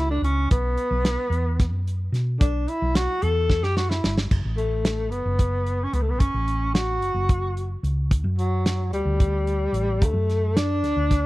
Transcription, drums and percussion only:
0.24 closed hi-hat medium
0.51 kick loud
0.51 closed hi-hat medium
0.78 closed hi-hat medium
1.05 snare loud
1.05 closed hi-hat medium
1.32 closed hi-hat medium
1.60 kick loud
1.60 snare soft
1.60 closed hi-hat medium
1.87 closed hi-hat medium
2.14 snare soft
2.14 closed hi-hat medium
2.41 kick loud
2.41 closed hi-hat medium
2.68 closed hi-hat medium
2.95 snare loud
2.95 closed hi-hat medium
3.22 closed hi-hat medium
3.50 kick medium
3.50 snare medium
3.63 snare medium
3.77 snare medium
3.91 snare medium
4.04 snare medium
4.18 snare medium
4.31 kick loud
4.31 crash medium
4.58 closed hi-hat medium
4.85 snare loud
4.85 closed hi-hat medium
5.12 closed hi-hat medium
5.39 kick medium
5.39 closed hi-hat medium
5.66 closed hi-hat medium
5.94 closed hi-hat medium
6.20 kick loud
6.20 closed hi-hat medium
6.48 closed hi-hat medium
6.75 snare loud
6.75 closed hi-hat medium
7.02 closed hi-hat medium
7.29 kick loud
7.29 closed hi-hat medium
7.57 closed hi-hat medium
7.84 closed hi-hat medium
8.11 kick loud
8.11 closed hi-hat medium
8.39 closed hi-hat medium
8.66 snare loud
8.66 closed hi-hat medium
8.93 closed hi-hat medium
9.20 kick loud
9.20 closed hi-hat medium
9.47 closed hi-hat medium
9.74 closed hi-hat medium
10.02 kick loud
10.02 closed hi-hat medium
10.30 snare soft
10.30 closed hi-hat soft
10.57 snare loud
10.57 closed hi-hat medium
10.84 snare soft
10.84 closed hi-hat medium
11.11 kick medium
11.11 snare soft
11.11 closed hi-hat medium

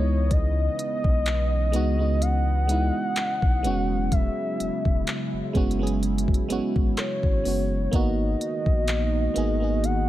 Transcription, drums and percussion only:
0.31 kick loud
0.31 closed hi-hat medium
0.79 closed hi-hat medium
1.04 kick loud
1.26 clap loud
1.26 closed hi-hat medium
1.73 closed hi-hat medium
2.22 closed hi-hat medium
2.69 closed hi-hat medium
3.16 clap loud
3.16 closed hi-hat medium
3.42 kick medium
3.64 closed hi-hat medium
4.12 kick loud
4.12 closed hi-hat medium
4.60 closed hi-hat medium
4.85 kick medium
5.07 clap loud
5.07 closed hi-hat medium
5.55 kick medium
5.55 closed hi-hat soft
5.71 closed hi-hat soft
5.87 closed hi-hat soft
6.03 closed hi-hat medium
6.18 closed hi-hat medium
6.28 kick medium
6.34 closed hi-hat medium
6.50 closed hi-hat medium
6.76 kick loud
6.97 cross-stick loud
6.97 clap loud
6.97 closed hi-hat medium
7.23 kick medium
7.45 open hi-hat medium
7.93 kick loud
7.93 closed hi-hat medium
8.41 closed hi-hat medium
8.66 kick loud
8.88 clap loud
8.88 closed hi-hat medium
9.36 closed hi-hat medium
9.84 closed hi-hat medium

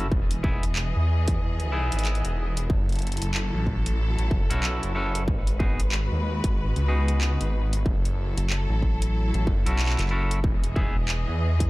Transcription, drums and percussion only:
0.12 kick loud
0.31 closed hi-hat medium
0.44 kick loud
0.63 closed hi-hat medium
0.76 clap loud
1.28 kick loud
1.28 closed hi-hat medium
1.60 closed hi-hat soft
1.92 closed hi-hat medium
1.99 closed hi-hat medium
2.05 clap loud
2.05 closed hi-hat soft
2.15 closed hi-hat soft
2.25 closed hi-hat medium
2.57 closed hi-hat medium
2.70 kick loud
2.89 closed hi-hat soft
2.92 closed hi-hat soft
2.95 closed hi-hat soft
2.99 closed hi-hat soft
3.02 closed hi-hat soft
3.07 closed hi-hat soft
3.12 closed hi-hat soft
3.17 closed hi-hat soft
3.22 closed hi-hat medium
3.34 clap loud
3.67 kick medium
3.86 closed hi-hat medium
4.19 closed hi-hat soft
4.31 kick loud
4.51 closed hi-hat medium
4.63 clap loud
4.83 closed hi-hat medium
5.15 closed hi-hat medium
5.28 kick loud
5.47 closed hi-hat medium
5.60 kick loud
5.80 closed hi-hat medium
5.92 clap loud
6.44 kick loud
6.44 closed hi-hat medium
6.76 closed hi-hat soft
7.08 closed hi-hat medium
7.21 clap loud
7.41 closed hi-hat soft
7.73 closed hi-hat medium
7.86 kick loud
8.05 closed hi-hat medium
8.38 closed hi-hat medium
8.50 clap loud
8.82 kick medium
9.02 closed hi-hat medium
9.34 closed hi-hat soft
9.47 kick loud
9.66 closed hi-hat medium
9.79 clap loud
9.86 clap medium
9.90 clap medium
9.99 clap medium
9.99 closed hi-hat medium
10.01 clap medium
10.08 clap soft
10.31 closed hi-hat medium
10.44 kick loud
10.64 closed hi-hat medium
10.76 kick loud
11.08 clap loud
11.60 kick loud
11.60 closed hi-hat medium

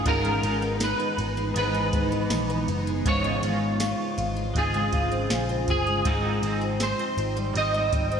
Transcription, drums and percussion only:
0.06 kick loud
0.06 ride medium
0.43 ride soft
0.80 snare loud
0.80 ride medium
0.80 tambourine medium
1.19 ride soft
1.56 ride medium
1.93 kick medium
1.93 ride soft
2.30 snare loud
2.30 ride medium
2.30 tambourine medium
2.68 ride soft
3.06 kick loud
3.06 ride soft
3.43 ride soft
3.80 snare loud
3.80 ride medium
3.80 tambourine medium
4.19 ride soft
4.55 kick medium
4.55 ride medium
4.93 kick medium
4.93 ride soft
5.30 snare loud
5.30 ride medium
5.30 tambourine medium
5.68 kick medium
5.68 ride soft
6.05 kick loud
6.05 ride soft
6.43 ride soft
6.80 snare loud
6.80 ride medium
6.80 tambourine medium
7.18 ride soft
7.55 ride medium
7.93 kick medium
7.93 ride soft

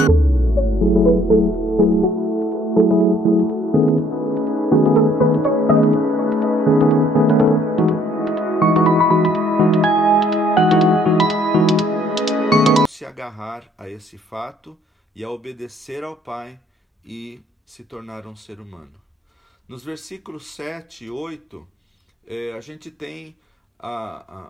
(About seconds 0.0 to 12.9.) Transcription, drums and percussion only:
0.08 closed hi-hat soft
0.47 closed hi-hat medium
0.57 closed hi-hat soft
0.95 closed hi-hat medium
1.05 closed hi-hat medium
1.44 closed hi-hat medium
1.54 closed hi-hat soft
1.93 closed hi-hat medium
2.03 closed hi-hat soft
2.42 closed hi-hat medium
2.52 closed hi-hat soft
2.91 closed hi-hat medium
3.01 closed hi-hat soft
3.39 closed hi-hat medium
3.49 closed hi-hat soft
3.88 closed hi-hat medium
3.98 closed hi-hat soft
4.37 closed hi-hat medium
4.47 closed hi-hat soft
4.86 closed hi-hat medium
4.96 closed hi-hat medium
5.34 closed hi-hat medium
5.44 closed hi-hat soft
5.83 closed hi-hat medium
5.93 closed hi-hat soft
6.32 closed hi-hat medium
6.42 closed hi-hat soft
6.81 closed hi-hat medium
6.91 closed hi-hat soft
7.30 closed hi-hat medium
7.40 closed hi-hat soft
7.78 closed hi-hat medium
7.88 closed hi-hat soft
8.27 closed hi-hat medium
8.37 closed hi-hat soft
8.76 closed hi-hat medium
8.86 closed hi-hat soft
9.25 closed hi-hat medium
9.35 closed hi-hat soft
9.74 closed hi-hat medium
9.84 closed hi-hat soft
10.22 closed hi-hat medium
10.32 closed hi-hat soft
10.71 closed hi-hat medium
10.81 closed hi-hat medium
11.20 closed hi-hat medium
11.30 closed hi-hat soft
11.69 closed hi-hat medium
11.79 closed hi-hat soft
12.17 closed hi-hat medium
12.28 closed hi-hat soft
12.66 closed hi-hat medium
12.76 closed hi-hat medium

